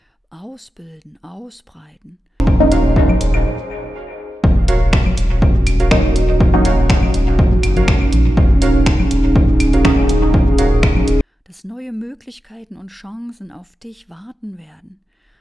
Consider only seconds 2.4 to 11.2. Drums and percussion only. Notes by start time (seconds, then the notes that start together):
2.47 kick
2.72 closed hi-hat
2.96 kick
3.09 low conga, claves
3.21 closed hi-hat
3.34 claves
4.44 kick
4.68 closed hi-hat
4.93 finger snap, kick
5.06 low conga, claves
5.17 closed hi-hat
5.42 kick
5.67 closed hi-hat, claves
5.80 closed hi-hat
5.91 finger snap, kick
6.16 closed hi-hat
6.40 kick
6.65 closed hi-hat
6.90 finger snap, kick
7.03 low conga, claves
7.14 closed hi-hat
7.39 kick
7.52 low conga
7.63 closed hi-hat, claves
7.77 closed hi-hat, low conga
7.88 finger snap, kick
8.01 claves
8.13 closed hi-hat
8.37 kick
8.62 closed hi-hat
8.86 finger snap, kick
9.00 low conga, claves
9.11 closed hi-hat
9.36 kick
9.60 closed hi-hat, claves
9.73 closed hi-hat
9.85 finger snap, kick
10.09 closed hi-hat
10.34 kick
10.58 closed hi-hat
10.83 finger snap, kick
10.96 low conga, claves
11.08 closed hi-hat